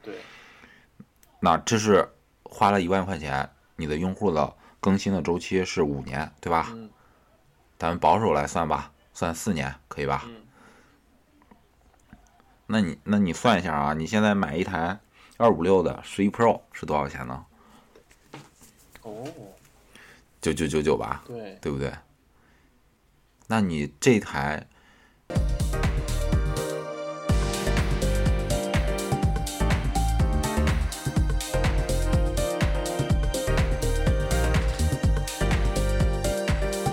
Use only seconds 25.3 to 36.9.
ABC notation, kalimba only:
X:1
M:4/4
L:1/16
Q:"Swing 16ths" 1/4=124
K:Gm
V:1 name="Kalimba"
z16 | z6 c2 z2 d2 z3 g | z6 g6 z4 | z6 c2 z2 d2 z4 |
z2 c3 z B2 c6 z2 | z6 c2 z2 d2 z3 g |]